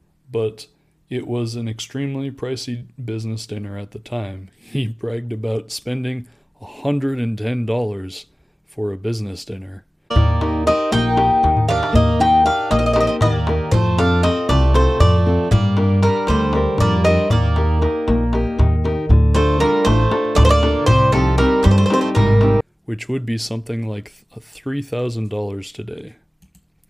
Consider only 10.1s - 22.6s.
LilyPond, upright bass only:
\new Staff \with { instrumentName = "Upright bass" } { \clef bass \time 7/8 \key ees \lydian \tempo 4 = 118 ees,4. bes,,4 ees,4 | ees,4. bes,,4 ees,4 | f,4. c,4 f,4 | g,4. d,4 f,4 |
ees,4. bes,,4 ees,4 | d,4. a,,8 r8 d,4 | c,4. g,8 r8 gis,,4 | }